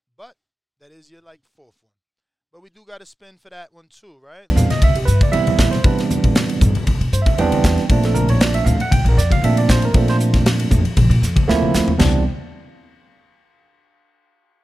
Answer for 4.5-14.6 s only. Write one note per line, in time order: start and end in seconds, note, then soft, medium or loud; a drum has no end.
4.50 4.67 E3 medium
4.50 4.67 G3 medium
4.50 4.67 B3 medium
4.50 4.68 C4 medium
4.50 4.68 D4 medium
4.56 4.68 E2 medium
4.56 4.70 F5 medium
4.56 hi-hat pedal medium
4.56 low conga medium
4.70 4.82 D#5 medium
4.70 snare soft
4.70 ride medium
4.70 high conga medium
4.82 4.94 C2 medium
4.82 4.96 E5 medium
4.82 kick medium
4.82 ride medium
4.82 high conga medium
4.95 5.06 C2 medium
4.95 5.08 G4 medium
4.95 ride medium
5.05 5.20 G2 medium
5.05 5.20 B4 medium
5.05 hi-hat pedal medium
5.21 5.34 D5 medium
5.21 muted upright bass stroke soft
5.21 kick medium
5.21 ride medium
5.21 high conga medium
5.32 5.79 C3 medium
5.32 5.77 E3 medium
5.32 5.77 G3 medium
5.32 5.77 B3 medium
5.32 5.77 C4 medium
5.32 5.77 E4 medium
5.32 5.69 E5 medium
5.32 ride medium
5.47 ride medium
5.47 high conga medium
5.58 kick medium
5.58 snare loud
5.58 hi-hat pedal medium
5.58 low conga medium
5.71 5.83 C5 medium
5.71 snare soft
5.71 ride medium
5.84 6.53 C3 medium
5.84 6.73 E3 medium
5.84 6.73 G3 medium
5.84 6.73 B3 medium
5.84 6.73 C4 medium
5.84 6.73 D4 medium
5.84 6.00 B4 medium
5.84 kick loud
5.84 ride medium
5.98 snare soft
5.98 ride medium
6.10 hi-hat pedal medium
6.10 high conga medium
6.24 kick medium
6.24 ride medium
6.24 low conga medium
6.35 snare loud
6.35 ride medium
6.49 ride medium
6.61 6.73 G2 medium
6.61 kick medium
6.61 hi-hat pedal medium
6.61 low conga medium
6.75 muted upright bass stroke soft
6.75 ride medium
6.75 high conga medium
6.87 6.99 C2 medium
6.87 kick medium
6.87 ride medium
6.87 high conga medium
7.00 7.11 C3 medium
7.00 ride medium
7.12 7.25 G2 medium
7.12 7.21 C5 medium
7.12 hi-hat pedal medium
7.22 7.37 E5 medium
7.26 muted upright bass stroke soft
7.26 kick medium
7.26 ride medium
7.26 high conga medium
7.38 7.50 E2 medium
7.38 7.82 E3 medium
7.38 7.83 G3 medium
7.38 7.83 B3 medium
7.38 7.83 C4 medium
7.38 7.84 D4 loud
7.38 7.86 G5 medium
7.38 ride medium
7.52 muted upright bass stroke soft
7.52 ride medium
7.52 high conga medium
7.64 7.76 E2 medium
7.64 kick medium
7.64 snare loud
7.64 hi-hat pedal medium
7.77 muted upright bass stroke soft
7.77 snare soft
7.77 ride soft
7.89 8.58 A#1 medium
7.89 8.78 F3 medium
7.89 8.79 A3 medium
7.89 8.78 A#3 medium
7.89 8.79 C4 medium
7.89 8.79 D4 medium
7.89 kick loud
7.89 ride medium
8.03 8.16 A4 medium
8.03 snare soft
8.03 ride medium
8.14 8.28 A#4 medium
8.14 hi-hat pedal medium
8.14 high conga medium
8.29 8.41 C#5 medium
8.29 ride medium
8.29 low conga medium
8.41 8.54 D5 medium
8.41 snare loud
8.41 ride medium
8.54 8.66 E5 medium
8.54 ride medium
8.65 8.78 D2 medium
8.65 8.79 F5 medium
8.65 hi-hat pedal medium
8.65 low conga medium
8.80 8.92 F#5 loud
8.80 ride medium
8.91 9.04 A#1 medium
8.91 9.05 G5 medium
8.91 kick medium
8.91 ride medium
8.91 high conga medium
9.04 9.16 A#1 medium
9.04 ride medium
9.09 9.19 A#4 medium
9.17 9.29 F2 medium
9.17 9.31 D5 medium
9.17 snare soft
9.17 hi-hat pedal medium
9.31 9.43 F5 loud
9.31 muted upright bass stroke soft
9.31 kick medium
9.31 ride medium
9.31 high conga medium
9.42 9.88 A#2 medium
9.42 9.87 F3 medium
9.42 9.88 A3 medium
9.42 9.88 A#3 medium
9.42 9.88 C4 medium
9.42 9.88 D4 medium
9.42 9.57 E5 medium
9.42 ride medium
9.57 9.69 D5 medium
9.57 ride medium
9.68 9.83 C5 medium
9.68 kick medium
9.68 snare loud
9.68 hi-hat pedal medium
9.68 low conga medium
9.82 9.95 A#4 medium
9.82 ride medium
9.94 10.63 A#2 medium
9.94 10.83 F3 medium
9.94 10.83 A3 medium
9.94 10.83 A#3 medium
9.94 10.83 C4 medium
9.94 10.84 D4 medium
9.94 10.08 A4 medium
9.94 kick loud
9.94 ride medium
10.08 10.16 C5 loud
10.08 snare soft
10.08 ride medium
10.20 hi-hat pedal medium
10.33 kick medium
10.33 snare soft
10.33 ride medium
10.33 low conga medium
10.46 snare loud
10.46 ride medium
10.60 ride medium
10.71 10.83 F2 medium
10.71 kick medium
10.71 hi-hat pedal medium
10.71 low conga medium
10.85 muted upright bass stroke soft
10.85 ride medium
10.97 11.09 A#1 loud
10.97 kick medium
10.97 ride medium
10.97 high conga medium
11.10 11.21 A#2 medium
11.10 ride medium
11.22 11.34 F2 medium
11.22 snare soft
11.22 hi-hat pedal medium
11.36 muted upright bass stroke soft
11.36 kick medium
11.36 ride medium
11.36 high conga medium
11.48 11.60 D2 medium
11.48 11.92 F3 medium
11.48 11.92 A3 medium
11.48 11.92 A#3 medium
11.48 11.93 C4 medium
11.48 11.93 E4 loud
11.48 snare medium
11.62 muted upright bass stroke soft
11.62 high conga medium
11.74 11.86 D2 medium
11.74 snare medium
11.74 hi-hat pedal medium
11.88 muted upright bass stroke soft
11.88 floor tom medium
11.98 12.23 C2 loud
11.98 12.23 E3 medium
11.98 12.23 G3 medium
11.98 12.23 B3 medium
11.98 12.23 C4 medium
11.98 12.23 D4 medium
11.98 snare loud
11.98 floor tom loud
11.98 crash medium
11.98 high conga medium